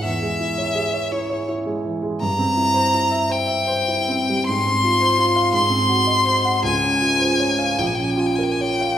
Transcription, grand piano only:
0.04 E2
0.22 G#3
0.40 E4
0.58 C#5
0.75 G#4
0.94 C#5
1.12 E4
1.30 C#5
1.48 E4
1.66 G#3
1.84 E3
2.02 G#3
2.22 G2
2.39 C4
2.57 E4
2.74 C5
2.93 E4
3.11 E5
3.29 C5
3.47 E5
3.67 C5
3.88 E4
4.09 C4
4.29 G3
4.49 G#2
4.66 C4
4.83 F4
5.00 C5
5.18 F4
5.36 F5
5.53 G#2
5.70 C4
5.89 F#4
6.07 D#5
6.25 C5
6.45 F#5
6.63 C#2
6.83 C#4
7.02 F4
7.20 C5
7.40 C#5
7.59 F5
7.78 A#1
7.98 C#4
8.17 F4
8.39 A#4
8.61 C#5
8.81 F5

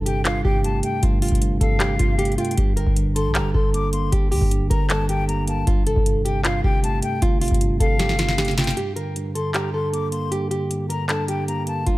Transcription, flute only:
0.06 G5
0.25 F5
0.45 G5
0.64 A5
0.84 G5
1.60 F5
2.38 G5
3.16 C6
3.35 A#5
3.54 C6
3.74 D6
3.93 C6
4.70 A#5
4.90 A5
5.09 G5
5.28 A#5
5.48 A5
6.25 G5
6.44 F5
6.64 G5
6.83 A5
7.03 G5
7.80 F5
8.58 G5
9.35 C6
9.55 A#5
9.74 C6
9.93 D6
10.12 C6
10.90 A#5
11.09 A5
11.28 G5
11.48 A#5
11.67 A5

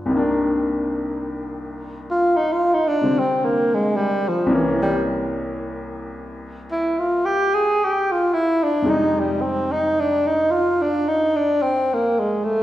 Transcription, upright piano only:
Already playing: D3 F3 G#3 B3
0.06 C2 C3
0.11 D#3 A#3
0.17 D4
3.01 C3 D3 G3 C4
4.46 C2 C3 E3
4.51 A#3 C#4
8.82 F2 C3 G3 G#3
8.87 D#4

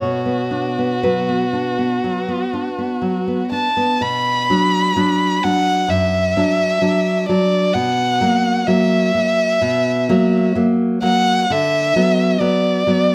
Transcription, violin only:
0.01 F#4
3.52 A5
4.01 B5
5.43 F#5
5.90 E5
7.29 D5
7.73 F#5
8.67 E5
11.03 F#5
11.51 E5
12.40 D5

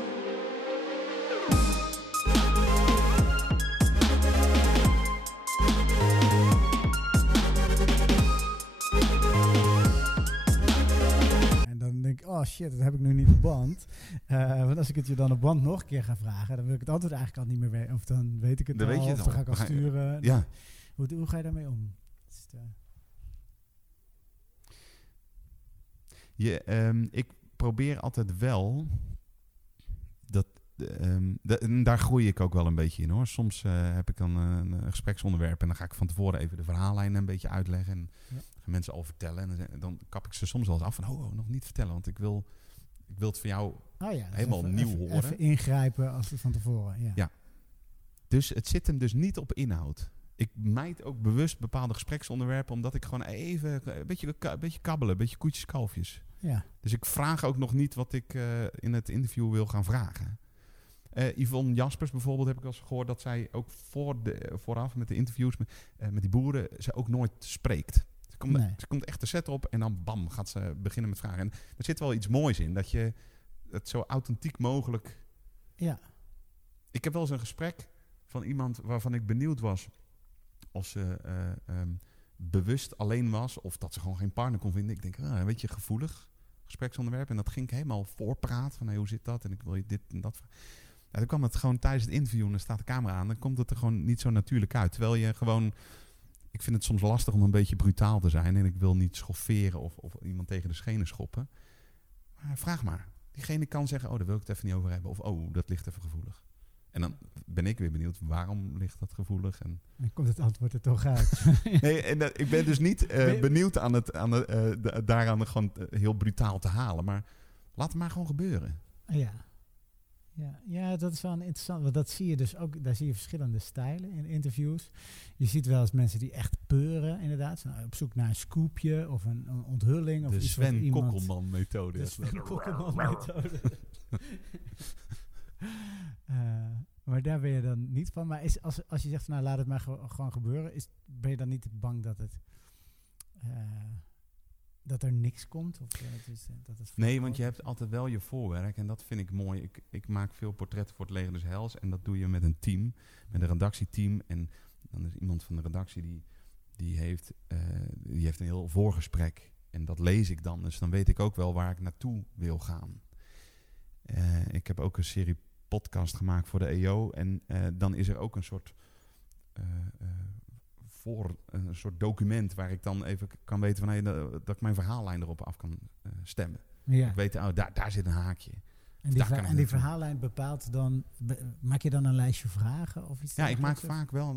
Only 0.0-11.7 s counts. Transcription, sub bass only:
1.52 G#1
2.25 G#1
2.67 G#1
2.97 G#1
3.18 C#2
3.92 C#2
4.34 C#2
4.64 G#1
4.85 G#1
5.59 G#1
6.00 G#2
6.31 G#2
6.51 G1
7.25 G1
7.67 G1
8.18 G#1
8.92 G#1
9.34 G#2
9.64 G#2
9.85 C#2
10.59 C#2
11.00 C#2
11.31 G#1
11.51 G#1

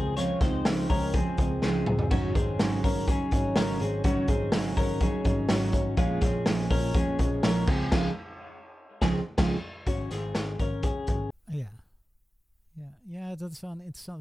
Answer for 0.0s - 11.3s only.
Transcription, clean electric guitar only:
Already playing: C4 G#4
0.17 F4 C#5
0.41 D#4 C5
0.90 C#4 A#4
1.14 C4 G#4
1.63 C4 G#4
2.11 C#4 F#4
2.35 C4 G#4
2.84 C#4 A#4
3.08 C#4 G#4
3.57 C#4 A#4
3.81 C4 G#4
4.05 C#4 F#4
4.29 C4 G#4
4.77 C#4 A#4
5.01 C#4 G#4
5.49 C#4 F#4
5.98 G#3 F4
6.22 C4 G#4
6.71 C#4 A#4
6.95 C#4 G#4
7.44 C#4 A#4
7.68 C4 G#4
7.92 G#3 F4
9.02 C4 G#4
9.38 G#3 F4
9.87 C#4 F#4
10.11 C4 G#4
10.60 C#4 A#4
10.84 C#4 G#4

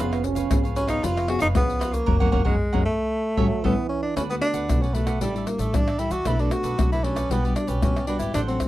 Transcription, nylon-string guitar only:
0.00 F3 B3 C#4 G#4
0.52 F3 B3 C#4 G#4
0.89 B3 C#4 G#4
1.03 F3
1.28 B3 C#4 G#4
1.55 F3 B3 C#4 G#4
2.08 F#3 A#3 C#4
2.22 F#3 A#3 C#4
2.32 F#3 A#3 C#4
2.45 F#3 A#3 C#4
2.74 F#3 A#3 C#4
3.38 G3 A3 C#4
3.65 G3 A3 C#4
4.17 D3 A3 B3 F#4
4.31 A3 B3 F#4
4.69 A2 A3 B3 F#4
4.94 A3 B3 F#4
5.21 A2 G3 D4 E4
5.33 G3 D4 E4
5.72 E3 G3 D4 E4
5.98 G3 D4 E4
6.25 B2 A3 D4 F#4
6.39 A3 D4 F#4
6.78 F#3 A3 D4 F#4
7.03 A3 D4 F#4
7.30 B2 G3 D4 F#4
7.44 G3 D4 F#4
7.83 B2 G3 D4 F#4
8.07 G3 D4 F#4
8.34 A2 F#3 C4 D4
8.48 F#3 C4 D4

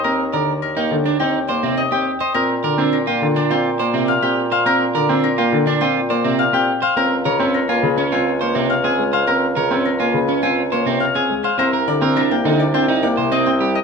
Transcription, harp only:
Already playing: D5 D#5 G5
0.04 A#4
0.33 D5
0.62 A#4
0.77 G5
1.05 D5
1.20 G5
1.48 D5
1.77 D#5
1.92 G5
2.20 D#5
2.34 A#4
2.64 D5
2.93 A#4
3.07 G5
3.36 D5
3.51 G5
3.79 D5
4.08 F5
4.22 G5
4.52 F5
4.66 A#4
4.95 D5
5.24 A#4
5.38 G5
5.67 D5
5.81 G5
6.10 D5
6.39 F5
6.54 G5
6.82 F5
6.97 A#4
7.25 C#5
7.54 A#4
7.69 G#5
7.98 C#5
8.12 G#5
8.41 C#5
8.70 F5
8.85 G#5
9.13 F5
9.27 A#4
9.56 C#5
9.85 A#4
10.00 G#5
10.28 C#5
10.43 G#5
10.72 C#5
11.00 F5
11.15 G#5
11.44 F5
11.59 A#4
11.88 D5
12.17 A#4
12.31 G5
12.60 D5
12.74 G5
13.03 D5
13.32 D#5
13.46 G5
13.75 D#5

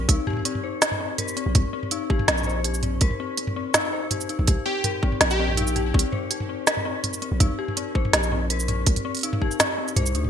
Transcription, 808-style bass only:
0.09 C2
1.46 A#1
1.55 C2
2.28 A#1
3.01 C2
4.39 A#1
4.48 C2
5.21 A#1
5.94 C2
7.32 A#1
7.40 C2
8.13 A#1
8.87 C2
9.96 C2
10.15 D2

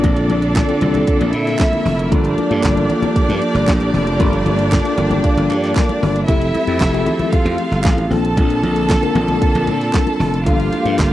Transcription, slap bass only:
0.04 A#1
0.30 A#1
0.82 C2
1.21 A#1
1.33 A#2
1.85 F1
2.12 G1
2.51 G2
2.64 G1
3.29 G2
3.54 G1
3.68 A#1
3.94 F1
4.20 G1
4.46 G1
4.97 G1
5.37 G1
5.50 G2
6.03 G1
6.28 F1
6.67 F2
6.81 F1
7.45 F2
7.71 G1
7.85 A1
8.10 A#1
8.37 A#1
8.63 A#1
9.15 A#1
9.55 A#1
9.67 A#2
10.20 F1
10.46 G1
10.85 G2
10.99 G1

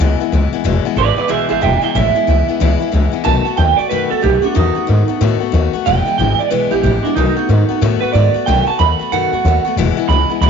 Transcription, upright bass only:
0.00 C#2
0.21 muted upright bass stroke
0.32 C#2
0.52 muted upright bass stroke
0.64 E1
0.84 muted upright bass stroke
0.96 G#1
1.17 muted upright bass stroke
1.29 B1
1.50 A1
1.63 E1
1.83 muted upright bass stroke
1.95 A1
2.28 C#2
2.48 muted upright bass stroke
2.61 C#2
2.82 muted upright bass stroke
2.93 C#2
3.13 muted upright bass stroke
3.26 B1
3.45 muted upright bass stroke
3.58 D#2
3.79 muted upright bass stroke
3.91 F#2
4.11 E2
4.24 B1
4.56 E2
4.76 muted upright bass stroke
4.89 G#2
5.09 muted upright bass stroke
5.21 A2
5.41 muted upright bass stroke
5.53 D#2
5.74 muted upright bass stroke
5.87 E1
6.07 muted upright bass stroke
6.18 G#1
6.40 muted upright bass stroke
6.51 B1
6.71 A1
6.83 A1
7.04 muted upright bass stroke
7.16 B1
7.38 muted upright bass stroke
7.49 G#2
7.70 muted upright bass stroke
7.82 A2
8.03 muted upright bass stroke
8.15 G#2
8.35 muted upright bass stroke
8.48 B1
8.80 D#2
9.00 muted upright bass stroke
9.12 F#2
9.32 E2
9.45 D#2
9.64 muted upright bass stroke
9.76 E1
9.97 muted upright bass stroke
10.08 C#2
10.29 muted upright bass stroke
10.41 C#2

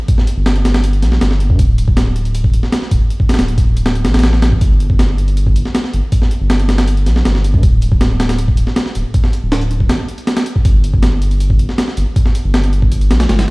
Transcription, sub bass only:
0.37 G1
1.03 A#1
1.22 G1
1.50 G2
1.59 D1
1.88 D1
2.91 D1
3.38 D1
4.05 A1
4.14 A1
4.61 G1
4.90 G1
5.93 G1
6.41 G1
7.06 A#1
7.25 G1
7.54 G2
7.63 D1
7.92 D1
8.95 D1
9.43 D1
9.89 A1
10.65 G1
10.93 G1
11.97 G1
12.44 G1
13.10 A#1
13.29 G1

